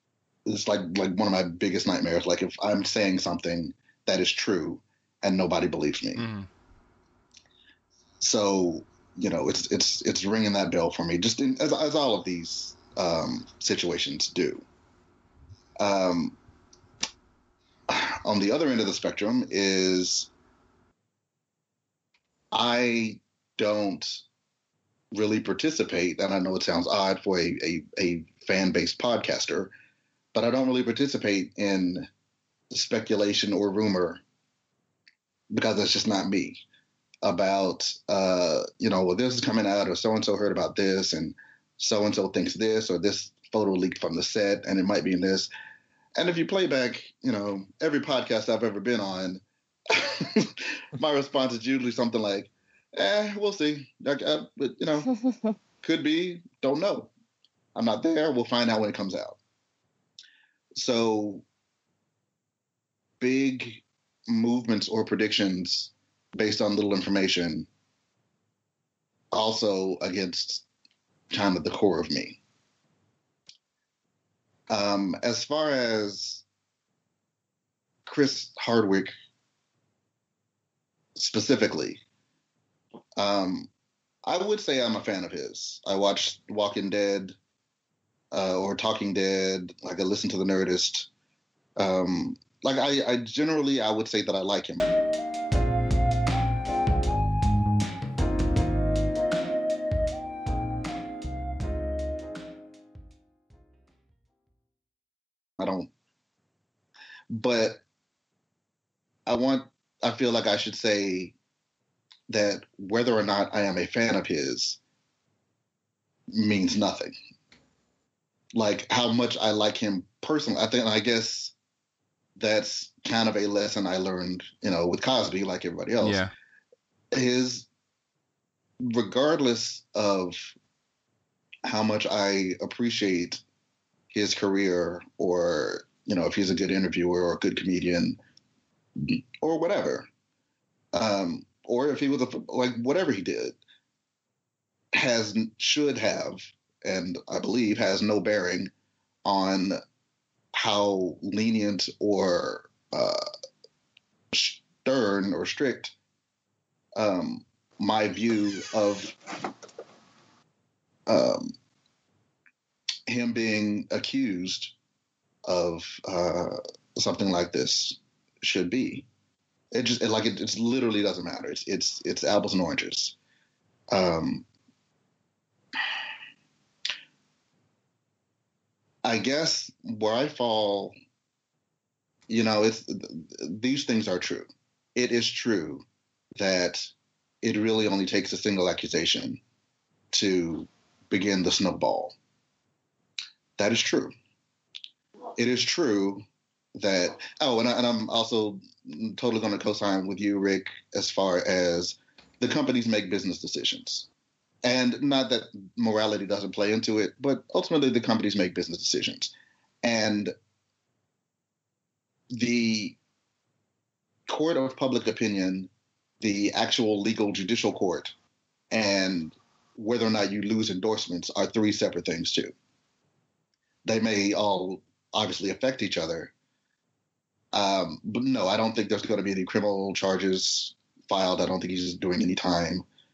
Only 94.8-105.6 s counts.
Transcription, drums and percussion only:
95.13 closed hi-hat
95.34 closed hi-hat
95.52 kick, closed hi-hat
95.91 kick, closed hi-hat
96.11 closed hi-hat
96.27 finger snap, snare, closed hi-hat
96.65 open hi-hat
96.87 kick
97.03 closed hi-hat
97.42 kick, closed hi-hat
97.80 snare, closed hi-hat
98.02 high tom
98.18 closed hi-hat, mid tom
98.39 closed hi-hat, floor tom
98.56 kick, closed hi-hat
98.96 closed hi-hat
99.15 closed hi-hat
99.32 finger snap, snare, closed hi-hat
99.70 closed hi-hat
99.92 kick
100.07 closed hi-hat
100.46 kick, closed hi-hat
100.84 finger snap, snare, closed hi-hat
101.22 closed hi-hat
101.60 kick, closed hi-hat
101.99 closed hi-hat
102.19 closed hi-hat
102.35 finger snap, snare, closed hi-hat
102.74 closed hi-hat
102.95 kick
103.11 closed hi-hat
103.50 kick, closed hi-hat
103.87 finger snap, snare, closed hi-hat
104.09 kick
104.25 closed hi-hat
104.47 kick

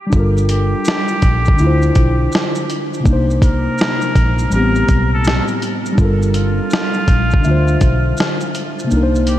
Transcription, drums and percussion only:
0.12 kick, shaker
0.37 shaker
0.49 closed hi-hat, shaker
0.85 snare, shaker
1.08 shaker
1.22 kick, closed hi-hat, shaker
1.45 kick, shaker
1.58 shaker
1.82 shaker
1.95 kick, closed hi-hat, shaker
2.32 snare, shaker
2.55 shaker
2.70 closed hi-hat, shaker
2.94 shaker
3.06 kick, shaker
3.30 shaker
3.42 kick, closed hi-hat, shaker
3.78 snare, shaker
4.01 shaker
4.15 kick, closed hi-hat, shaker
4.39 shaker
4.52 shaker
4.75 shaker
4.89 kick, closed hi-hat, shaker
5.24 snare, shaker
5.48 shaker
5.62 closed hi-hat, shaker
5.86 shaker
5.98 kick, shaker
6.22 shaker
6.34 closed hi-hat, shaker
6.70 snare, shaker
6.94 shaker
7.08 kick, closed hi-hat, shaker
7.31 kick, shaker
7.44 shaker
7.68 shaker
7.81 kick, closed hi-hat, shaker
8.17 snare, shaker
8.41 shaker
8.55 closed hi-hat, shaker
8.79 shaker
8.91 shaker
9.15 shaker
9.27 closed hi-hat, shaker

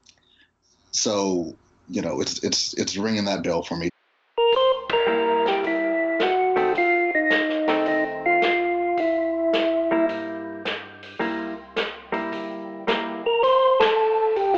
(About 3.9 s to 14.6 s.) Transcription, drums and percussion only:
4.52 kick, open hi-hat
4.90 kick, ride
5.46 snare, open hi-hat
5.64 kick, open hi-hat
6.20 snare, closed hi-hat
6.57 open hi-hat
6.75 kick, open hi-hat
7.30 snare, closed hi-hat
7.49 snare
7.67 snare, open hi-hat
7.86 kick, open hi-hat
8.42 snare, closed hi-hat
8.97 kick, open hi-hat
9.53 snare, closed hi-hat
10.09 kick, open hi-hat
10.65 snare, closed hi-hat
11.03 open hi-hat
11.21 kick, open hi-hat
11.76 snare, closed hi-hat
12.14 open hi-hat
12.32 kick, open hi-hat
12.88 snare, closed hi-hat
13.43 kick, open hi-hat
13.80 snare, ride
14.36 open hi-hat
14.54 kick

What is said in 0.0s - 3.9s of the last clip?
So you know, it's it's it's ringing that bell for me.